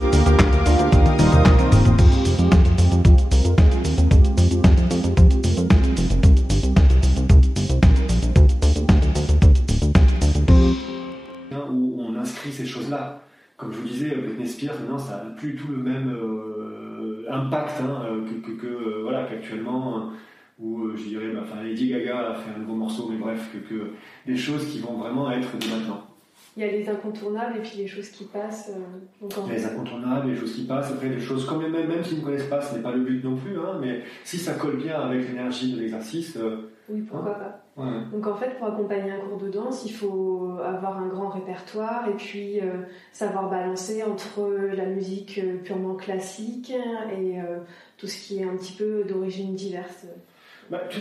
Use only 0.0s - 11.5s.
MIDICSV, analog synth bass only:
0, 0, Header, 1, 2, 480
1, 0, Start_track
1, 0, Tempo, 530973
1, 1796, Time_signature, 4, 2, 24, 8
1, 10404, End_track
2, 0, Start_track
2, 0, Title_t, "Analog synth bass"
2, 0, Program_c, 0, 38
2, 116, Note_on_c, 0, 38, 93
2, 205, Note_off_c, 0, 38, 0
2, 236, Note_on_c, 0, 38, 85
2, 325, Note_off_c, 0, 38, 0
2, 356, Note_on_c, 0, 38, 104
2, 445, Note_off_c, 0, 38, 0
2, 476, Note_on_c, 0, 38, 75
2, 565, Note_off_c, 0, 38, 0
2, 597, Note_on_c, 0, 38, 98
2, 686, Note_off_c, 0, 38, 0
2, 717, Note_on_c, 0, 38, 88
2, 806, Note_off_c, 0, 38, 0
2, 835, Note_on_c, 0, 39, 108
2, 925, Note_off_c, 0, 39, 0
2, 1077, Note_on_c, 0, 27, 95
2, 1166, Note_off_c, 0, 27, 0
2, 1197, Note_on_c, 0, 39, 85
2, 1286, Note_off_c, 0, 39, 0
2, 1316, Note_on_c, 0, 34, 104
2, 1405, Note_off_c, 0, 34, 0
2, 1557, Note_on_c, 0, 27, 94
2, 1646, Note_off_c, 0, 27, 0
2, 1677, Note_on_c, 0, 27, 82
2, 1766, Note_off_c, 0, 27, 0
2, 1795, Note_on_c, 0, 41, 96
2, 1885, Note_off_c, 0, 41, 0
2, 2036, Note_on_c, 0, 29, 88
2, 2125, Note_off_c, 0, 29, 0
2, 2157, Note_on_c, 0, 41, 81
2, 2246, Note_off_c, 0, 41, 0
2, 2276, Note_on_c, 0, 41, 102
2, 2365, Note_off_c, 0, 41, 0
2, 2396, Note_on_c, 0, 41, 79
2, 2485, Note_off_c, 0, 41, 0
2, 2516, Note_on_c, 0, 41, 97
2, 2605, Note_off_c, 0, 41, 0
2, 2636, Note_on_c, 0, 41, 85
2, 2725, Note_off_c, 0, 41, 0
2, 2755, Note_on_c, 0, 41, 102
2, 2845, Note_off_c, 0, 41, 0
2, 2996, Note_on_c, 0, 36, 93
2, 3086, Note_off_c, 0, 36, 0
2, 3116, Note_on_c, 0, 41, 79
2, 3205, Note_off_c, 0, 41, 0
2, 3236, Note_on_c, 0, 39, 106
2, 3325, Note_off_c, 0, 39, 0
2, 3475, Note_on_c, 0, 39, 90
2, 3565, Note_off_c, 0, 39, 0
2, 3595, Note_on_c, 0, 39, 84
2, 3685, Note_off_c, 0, 39, 0
2, 3716, Note_on_c, 0, 41, 97
2, 3805, Note_off_c, 0, 41, 0
2, 3955, Note_on_c, 0, 41, 94
2, 4045, Note_off_c, 0, 41, 0
2, 4075, Note_on_c, 0, 41, 84
2, 4165, Note_off_c, 0, 41, 0
2, 4196, Note_on_c, 0, 41, 99
2, 4285, Note_off_c, 0, 41, 0
2, 4315, Note_on_c, 0, 41, 75
2, 4405, Note_off_c, 0, 41, 0
2, 4436, Note_on_c, 0, 41, 100
2, 4525, Note_off_c, 0, 41, 0
2, 4557, Note_on_c, 0, 41, 86
2, 4646, Note_off_c, 0, 41, 0
2, 4676, Note_on_c, 0, 41, 104
2, 4765, Note_off_c, 0, 41, 0
2, 4916, Note_on_c, 0, 29, 94
2, 5005, Note_off_c, 0, 29, 0
2, 5036, Note_on_c, 0, 41, 82
2, 5125, Note_off_c, 0, 41, 0
2, 5156, Note_on_c, 0, 36, 100
2, 5245, Note_off_c, 0, 36, 0
2, 5396, Note_on_c, 0, 29, 92
2, 5485, Note_off_c, 0, 29, 0
2, 5516, Note_on_c, 0, 29, 87
2, 5605, Note_off_c, 0, 29, 0
2, 5636, Note_on_c, 0, 36, 97
2, 5725, Note_off_c, 0, 36, 0
2, 5875, Note_on_c, 0, 31, 94
2, 5965, Note_off_c, 0, 31, 0
2, 5995, Note_on_c, 0, 36, 82
2, 6085, Note_off_c, 0, 36, 0
2, 6115, Note_on_c, 0, 36, 100
2, 6205, Note_off_c, 0, 36, 0
2, 6237, Note_on_c, 0, 36, 80
2, 6326, Note_off_c, 0, 36, 0
2, 6354, Note_on_c, 0, 36, 96
2, 6445, Note_off_c, 0, 36, 0
2, 6476, Note_on_c, 0, 36, 88
2, 6565, Note_off_c, 0, 36, 0
2, 6595, Note_on_c, 0, 36, 106
2, 6685, Note_off_c, 0, 36, 0
2, 6836, Note_on_c, 0, 31, 90
2, 6925, Note_off_c, 0, 31, 0
2, 6955, Note_on_c, 0, 36, 83
2, 7045, Note_off_c, 0, 36, 0
2, 7075, Note_on_c, 0, 34, 101
2, 7165, Note_off_c, 0, 34, 0
2, 7314, Note_on_c, 0, 34, 91
2, 7404, Note_off_c, 0, 34, 0
2, 7435, Note_on_c, 0, 34, 83
2, 7525, Note_off_c, 0, 34, 0
2, 7555, Note_on_c, 0, 38, 97
2, 7645, Note_off_c, 0, 38, 0
2, 7795, Note_on_c, 0, 38, 95
2, 7885, Note_off_c, 0, 38, 0
2, 7916, Note_on_c, 0, 38, 83
2, 8005, Note_off_c, 0, 38, 0
2, 8035, Note_on_c, 0, 38, 103
2, 8125, Note_off_c, 0, 38, 0
2, 8155, Note_on_c, 0, 38, 79
2, 8245, Note_off_c, 0, 38, 0
2, 8275, Note_on_c, 0, 38, 100
2, 8365, Note_off_c, 0, 38, 0
2, 8395, Note_on_c, 0, 38, 82
2, 8485, Note_off_c, 0, 38, 0
2, 8516, Note_on_c, 0, 38, 105
2, 8605, Note_off_c, 0, 38, 0
2, 8755, Note_on_c, 0, 26, 94
2, 8845, Note_off_c, 0, 26, 0
2, 8875, Note_on_c, 0, 38, 80
2, 8965, Note_off_c, 0, 38, 0
2, 8995, Note_on_c, 0, 36, 102
2, 9085, Note_off_c, 0, 36, 0
2, 9236, Note_on_c, 0, 38, 93
2, 9325, Note_off_c, 0, 38, 0
2, 9356, Note_on_c, 0, 38, 83
2, 9445, Note_off_c, 0, 38, 0
2, 9475, Note_on_c, 0, 41, 90
2, 9699, Note_off_c, 0, 41, 0
2, 10404, End_track
0, 0, End_of_file